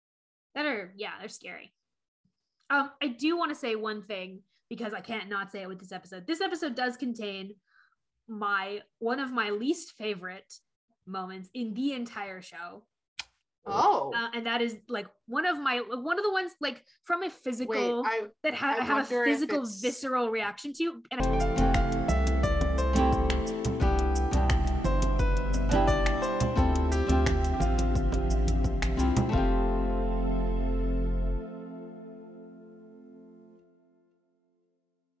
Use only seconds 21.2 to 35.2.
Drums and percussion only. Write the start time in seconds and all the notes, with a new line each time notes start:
21.23 closed hi-hat
21.40 cabasa
21.58 closed hi-hat, high conga, cabasa
21.74 finger snap, kick, cabasa
21.92 closed hi-hat
22.09 muted conga, cabasa
22.27 closed hi-hat, muted conga, cabasa
22.44 kick, cabasa
22.61 closed hi-hat, muted conga
22.78 cabasa
22.96 closed hi-hat, high conga, cabasa
23.13 kick, cabasa
23.30 finger snap, closed hi-hat
23.47 cabasa
23.65 closed hi-hat, low conga, cabasa
23.81 kick, cabasa
23.99 closed hi-hat
24.16 cabasa
24.33 closed hi-hat, high conga, cabasa
24.50 finger snap, kick, cabasa
24.67 closed hi-hat
24.84 muted conga, cabasa
25.02 closed hi-hat, muted conga, cabasa
25.19 kick, cabasa
25.37 closed hi-hat
25.54 muted conga, cabasa
25.71 closed hi-hat, muted conga, cabasa
25.88 kick, cabasa
26.06 finger snap, closed hi-hat
26.23 cabasa
26.40 closed hi-hat, low conga, cabasa
26.57 kick, cabasa
26.75 closed hi-hat
26.92 cabasa
27.09 closed hi-hat, high conga, cabasa
27.26 finger snap, kick, cabasa
27.44 closed hi-hat, cabasa
27.60 muted conga, cabasa
27.78 closed hi-hat, muted conga, cabasa
27.95 kick, cabasa
28.12 closed hi-hat, muted conga
28.30 cabasa
28.47 closed hi-hat, high conga, cabasa
28.64 kick, cabasa
28.82 finger snap, closed hi-hat, cabasa
28.99 cabasa
29.17 closed hi-hat, low conga, cabasa
29.33 kick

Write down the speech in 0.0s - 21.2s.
that are yeah, they're scary. Um, I do want to say one thing because I can't not say it with this episode. This episode does contain my one of my least favorite moments in the entire show. Oh, uh, and that is like one of my one of the ones like from a wait, physical I that ha- I I have a physical visceral reaction to, and